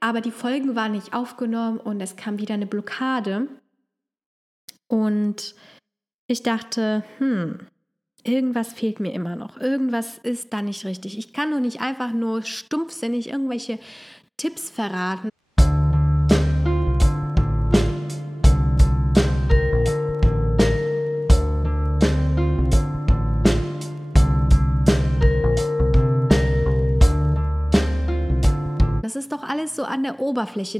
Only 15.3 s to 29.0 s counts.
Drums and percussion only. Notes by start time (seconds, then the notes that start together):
15.58 kick, closed hi-hat
16.29 snare, closed hi-hat
17.00 kick, closed hi-hat
17.37 kick
17.74 snare, closed hi-hat
18.10 closed hi-hat
18.44 kick, closed hi-hat
18.79 kick, closed hi-hat
19.15 snare, closed hi-hat
19.51 kick
19.86 closed hi-hat
20.23 kick
20.59 snare, closed hi-hat
21.30 kick, closed hi-hat
22.01 snare, closed hi-hat
22.72 kick, closed hi-hat
23.08 kick
23.45 snare, closed hi-hat
23.81 closed hi-hat
24.16 kick, closed hi-hat
24.51 kick, closed hi-hat
24.86 snare, closed hi-hat
25.22 kick
25.57 closed hi-hat
25.94 kick
26.31 snare, closed hi-hat
27.01 kick, closed hi-hat
27.72 snare, closed hi-hat
28.43 kick, closed hi-hat
28.80 kick